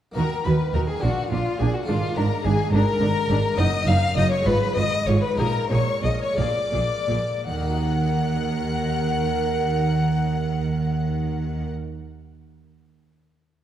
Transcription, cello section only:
0.16 D#3
0.45 D#3
0.74 D#3
1.03 A#2
1.32 A#2
1.60 A#2
1.88 G#2
2.16 G#2
2.44 G#2
2.73 G#2
3.01 G#2
3.30 G#2
3.58 F#2
3.88 F#2
4.17 F#2
4.47 G#2
4.77 G#2
5.08 G#2
5.39 A#2
5.71 A#2
6.04 A#2
6.38 A#2
6.73 A#2
7.09 A#2
7.46 D#3

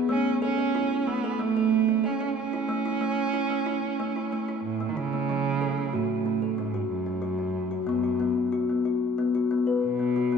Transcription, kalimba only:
0.09 A3
0.42 A4
0.58 C#4
0.75 E4
1.07 A3
1.24 A4
1.39 A3
1.57 A4
1.88 C#4
2.04 A4
2.21 C#4
2.53 E4
2.69 A3
2.86 E4
3.01 A3
3.34 E4
3.50 A3
3.66 E4
4.00 A3
4.16 E4
4.33 A3
4.48 E4
4.80 A3
4.97 E4
5.13 A3
5.29 F#3 C#4
5.61 A4
5.78 A3
5.93 F#4
6.26 C#4
6.42 A4
6.58 C#4
6.74 F#4
7.06 C#4
7.22 F#4
7.39 C#4
7.71 F#4
7.87 F#3 B3
8.03 F#4
8.20 B3
8.52 F#4
8.69 B3
8.85 F#4
9.18 B3
9.35 F#4
9.51 B3
9.67 B4
9.99 B3
10.16 F#4
10.32 B3

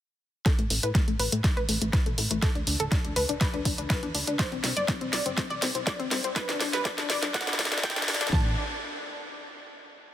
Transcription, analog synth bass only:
0.59 A1
0.70 A1
0.83 A2
1.08 A1
1.19 A1
1.32 A2
1.57 A1
1.69 A1
1.82 A1
2.06 B1
2.18 A1
2.31 A1
2.55 D2
2.67 D2
2.80 D1
3.04 D2
3.16 D2
3.29 D1
3.54 D2
3.65 D2
3.78 D2
4.03 E2
4.15 D2
4.27 D2
4.52 C2
4.64 C2
4.77 G1
5.01 C2
5.13 C2
5.26 G1
5.50 C2
5.62 C2
5.75 C2
6.00 D2
6.11 C2
6.24 C2
6.49 G1
6.61 G1
6.73 G2
6.98 G1
7.10 G1
7.23 G2
7.47 G1
7.59 G1
7.72 G1
7.96 G1
8.08 G2
8.21 G1
8.33 A1

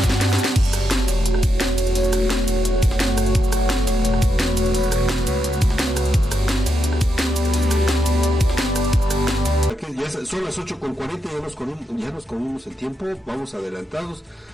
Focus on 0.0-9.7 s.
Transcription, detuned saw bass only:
Already playing: G2
0.56 F#1
1.08 E1
1.60 E1
2.48 E1
3.00 F#1
3.35 F#1
3.87 E1
4.40 E1
5.27 C#2
6.14 G1
6.66 D2
7.19 D2
8.06 D2
8.58 G1
8.93 G1
9.45 D2

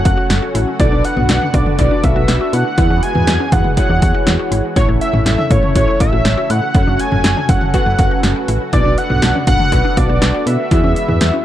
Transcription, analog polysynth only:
Already playing: C#4 F#4 A4 C#5
0.80 D4 F#4 A4 B4
1.54 D4 F#4 A4 B4
1.79 D4 F#4 A4 B4
2.78 E4 F#4 G#4 B4
3.52 E4 F#4 G#4 B4
3.77 E4 F#4 G#4 C#5
4.76 C#4 E4 A4 C#5
5.51 C#4 E4 A4 C#5
5.76 C#4 E4 A4 C#5
6.75 C#4 F#4 A4 C#5
7.49 C#4 F#4 A4 C#5
7.74 C#4 F#4 A4 B4
8.73 D4 F#4 A4 B4
9.47 D4 F#4 A4 B4
9.72 D4 F#4 A4 B4
10.71 E4 F#4 G#4 B4

